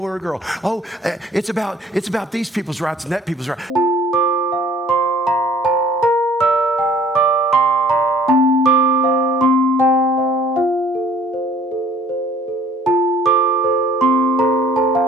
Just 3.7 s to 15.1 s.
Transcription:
\new Staff \with { instrumentName = "Celesta" } { \time 6/8 \key f \major \tempo 4. = 53 << { a''8 d'''4 c'''8 bes''8 a''8 | bes''8 e'''4 d'''8 c'''8 bes''8 | a''8 d'''4 c'''8 g''4 | f''4. r4. |
a''8 d'''4 c'''8 bes''8 a''16 f''16 | } \\ { f'8 c''8 f''8 c''8 f''8 c''8 | bes'8 d''8 g''8 d''8 g''8 d''8 | c'8 c''8 <c'' f''>8 c'8 c''8 <c'' e''>8 | f'8 a'8 c''8 a'8 c''8 a'8 |
f'8 <a' c''>8 <a' c''>8 c'8 <a' c''>8 <a' c''>8 | } >> }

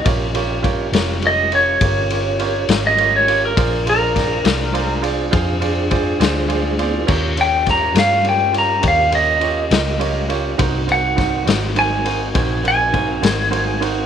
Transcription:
<<
  \new Staff \with { instrumentName = "Electric slide guitar" } { \time 12/8 \key ees \mixolydian \tempo 4. = 68 r2 ees''8 des''2~ des''16 ees''8 des''8 bes'16~ | bes'8 bes'2 r2. r8 | r8 g''8 bes''8 f''8 g''8 bes''8 f''8 ees''2 r8 | r8 ges''4. aes''4. aes''2 r8 | }
  \new Staff \with { instrumentName = "Grand piano" } { \time 12/8 \key ees \mixolydian << { r1. | r1. | r1. | r1 r4 c'''16 aes''16 ges''8 | } \\ { <f' g' bes' des''>8 <f' g' bes' des''>8 <f' g' bes' des''>8 <f' g' bes' des''>8 <f' g' bes' des''>8 <f' g' bes' des''>8 <f' g' bes' des''>8 <f' g' bes' des''>8 <f' g' bes' des''>8 <f' g' bes' des''>8 <f' g' bes' des''>8 <f' g' bes' des''>8 | <f' aes' c'' d''>8 <f' aes' c'' d''>8 <f' aes' c'' d''>8 <f' aes' c'' d''>8 <f' aes' c'' d''>8 <f' aes' c'' d''>8 <f' aes' c'' f''>8 <f' aes' c'' d''>8 <f' aes' c'' d''>8 <f' aes' c'' d''>8 <f' aes' c'' d''>8 <f' aes' c'' d''>8 | <f' g' bes' des''>8 <f' g' bes' des''>8 <f' g' bes' des''>8 <f' g' bes' des''>8 <f' g' bes' des''>8 <f' g' bes' des''>8 <f' g' bes' des''>8 <f' g' bes' des''>8 <f' g' bes' des''>8 <f' g' bes' ees''>8 <f' g' bes' des''>8 <f' g' bes' des''>8 | <ees' ges' bes' c''>8 <ees' ges' bes' c''>8 <ees' ges' bes' c''>8 <ees' ges' bes' c''>8 <ees' ges' bes' c''>8 <ees' ges' bes' c''>8 <ees' ges' bes' c''>8 <ees' ges' bes' c''>8 <ees' ges' bes' c''>8 <ees' ges' bes' c''>8 <ees' ges' bes' c''>8 <ees' ges' bes' c''>8 | } >> }
  \new Staff \with { instrumentName = "Tonewheel organ" } { \time 12/8 \key ees \mixolydian << { <des' f' g' bes'>1. | <d' f' aes' c''>1. | <des' f' g' bes'>1. | <c' ees' ges' bes'>1. | } \\ { r1. | r1. | <a ces' c' d' fes' f' g' a' ces'' c'' d''>8 r1 r4. | r1. | } >> }
  \new Staff \with { instrumentName = "Fingered electric bass" } { \clef bass \time 12/8 \key ees \mixolydian bes,,4. f,,4. g,,4. aes,,4. | bes,,4. c,4. f,4. d,4. | ees,4. g,4. ees,4. des,4. | c,4. aes,,4. bes,,4. aes,,4. | }
  \new DrumStaff \with { instrumentName = "Drums" } \drummode { \time 12/8 <bd cymr>8 cymr8 <bd cymr>8 <cymr sn>8 cymr8 cymr8 <bd cymr>8 cymr8 cymr8 <cymr sn>8 cymr8 cymr8 | <bd cymr>8 cymr8 <bd cymr sn>8 <cymr sn>8 cymr8 cymr8 <bd cymr>8 cymr8 <bd cymr>8 <cymr sn>8 cymr8 cymr8 | <cymc bd>8 cymr8 <bd cymr sn>8 <cymr sn>8 cymr8 cymr8 <bd cymr>8 cymr8 cymr8 <cymr sn>8 cymr8 cymr8 | <bd cymr>8 cymr8 <bd cymr sn>8 <cymr sn>8 cymr8 cymr8 <bd cymr>8 cymr8 <bd cymr>8 <cymr sn>8 cymr8 cymr8 | }
>>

